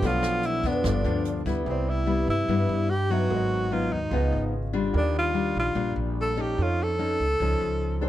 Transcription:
0.00 B1 B2 F3 A3 F4 A4 C#5, kick, closed hi-hat
0.04 D4 F4 D5
0.23 cross-stick, closed hi-hat
0.43 E4, closed hi-hat
0.63 F2 F3 B3 D4, kick, closed hi-hat
0.68 D4
0.82 G1 G2 F4 A4 B4, kick, cross-stick, closed hi-hat
0.87 D5
1.04 D2 F3 B3 D4, closed hi-hat
1.25 closed hi-hat
1.46 G3 B3 E4, kick, closed hi-hat
1.64 C2 C3 E4 G4 B4
1.69 C4 D5
1.90 E4
2.06 G3 B3 E4
2.28 G2 E4
2.48 G2 G3 B3 E4
2.69 G2
2.90 G4
3.09 F#3 B3 D#4 E4 F#4 G4 B4 E5
3.29 G#1 G#2 F#4 A#4 B4
3.35 D#5
3.71 F#3 B3 D#4 F4
3.92 D#2 D#4
4.10 C#2 C#3 F3 B3 D#4 F4 G#4 B4
4.15 D#5
4.32 G#1
4.73 G3 D4 F4
4.91 D#2 D#3 F4 G4
4.96 D4 A#4 D5
5.19 F4
5.34 G3 D4 F4
5.55 A#1
5.59 F4
5.75 A#1 A#2 G3 D4 F4
5.96 A#1
6.21 A4
6.37 C#4 D#4 A4
6.41 G4
6.55 F2 F3 D#4
6.59 F4 A4 C#5
6.83 A4
6.99 C#4 D#4 A4
7.20 C#2
7.40 C#2 F3 C#4 D#4 A4
7.61 C#2
8.00 D4 D#4 G#4 A4 C5 C#5

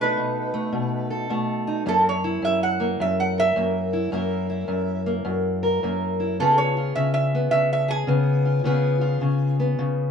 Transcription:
Already playing: B2 A3 A4
0.00 D#4 B4
0.17 B2
0.54 A3
0.72 B2
1.10 A4
1.30 B2 A3
1.67 D#4
1.86 F#2 A#3 E4 A4
2.09 C#5
2.24 E4
2.42 F#2 E5
2.63 F#5
2.80 A#3
3.00 F#2 E5
3.20 F#5
3.38 A#4 E5
3.56 F#2 A#3
3.93 E4
4.12 F#2 A#3 E4 A#4
4.50 E4
4.68 F#2
5.06 A#3
5.25 F#2
5.63 A#4
5.83 F#2 A#3
6.20 E4
6.40 C#3 B3 F4 G#4 A4
6.58 C#5
6.77 F4
6.96 C#3 E5
7.14 E5
7.35 B3
7.51 C#3 E5
7.73 E5
7.88 G#4 G#5
8.07 C#3 B3
8.45 F4
8.64 C#3 B3 F4 G#4
9.01 F4
9.21 C#3
9.60 B3
9.79 C#3

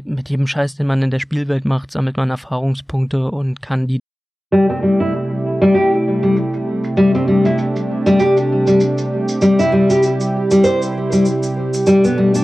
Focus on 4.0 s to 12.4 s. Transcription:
4.51 C3 G3 A3 E4 G4, shaker
4.70 C4, shaker
4.83 G3
5.00 E4, shaker
5.14 shaker
5.31 shaker
5.62 G3, shaker
5.74 G4, shaker
5.93 shaker
6.23 G3, shaker
6.36 shaker
6.54 shaker
6.84 shaker
6.97 G3 D4, shaker
7.15 C4, shaker
7.28 G3
7.45 E4, shaker
7.58 shaker
7.76 shaker
8.06 G3, shaker
8.19 G4, shaker
8.37 shaker
8.67 G3, shaker
8.81 shaker
8.98 shaker
9.29 shaker
9.42 G3 E4, shaker
9.59 E4, shaker
9.72 G3
9.90 G4, shaker
10.03 shaker
10.21 shaker
10.51 G3, shaker
10.64 C5, shaker
10.82 shaker
11.12 G3, shaker
11.26 shaker
11.43 shaker
11.74 shaker
11.87 B2 G3 A3 D4, shaker
12.04 B3, shaker
12.18 G3
12.35 D4, shaker

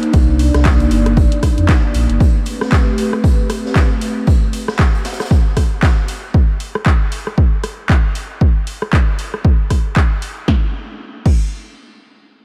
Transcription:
Already playing: A#3 D4 D#4 D5
0.03 closed hi-hat
0.13 C2, kick, closed hi-hat
0.39 closed hi-hat, open hi-hat
0.54 C2, cross-stick, snare, closed hi-hat
0.65 kick, snare, clap, closed hi-hat
0.80 closed hi-hat
0.91 G1, closed hi-hat, open hi-hat
1.06 cross-stick, closed hi-hat
1.17 kick, closed hi-hat
1.32 closed hi-hat
1.43 kick, cross-stick, closed hi-hat, open hi-hat
1.58 F2, closed hi-hat
1.68 kick, snare, clap, closed hi-hat
1.94 A#1, closed hi-hat, open hi-hat
2.10 G1, closed hi-hat
2.20 A3 C4 G4 B4, kick, closed hi-hat
2.46 closed hi-hat, open hi-hat
2.61 cross-stick, snare
2.72 kick, snare, clap, closed hi-hat
2.98 closed hi-hat, open hi-hat
3.13 cross-stick
3.24 kick, closed hi-hat
3.50 cross-stick, closed hi-hat, open hi-hat
3.66 snare
3.75 kick, snare, clap, closed hi-hat
4.01 closed hi-hat, open hi-hat
4.27 kick, closed hi-hat
4.53 closed hi-hat, open hi-hat
4.68 cross-stick, snare
4.78 kick, snare, clap, closed hi-hat
4.95 closed hi-hat
5.05 snare, closed hi-hat, open hi-hat
5.13 snare, closed hi-hat
5.20 cross-stick, snare, closed hi-hat
5.25 snare, closed hi-hat
5.31 kick, closed hi-hat
5.57 kick, cross-stick, closed hi-hat, open hi-hat
5.83 kick, snare, clap, closed hi-hat
6.08 closed hi-hat, open hi-hat
6.34 kick
6.60 open hi-hat
6.75 cross-stick
6.86 kick, clap
7.12 open hi-hat
7.27 cross-stick
7.38 kick
7.64 cross-stick, open hi-hat
7.89 kick, clap
8.15 open hi-hat
8.41 kick
8.67 open hi-hat
8.82 cross-stick
8.93 kick, clap
9.19 open hi-hat
9.34 cross-stick
9.45 kick
9.70 kick, cross-stick, open hi-hat
9.96 kick, clap
10.22 open hi-hat
10.48 kick, snare
11.26 kick, crash

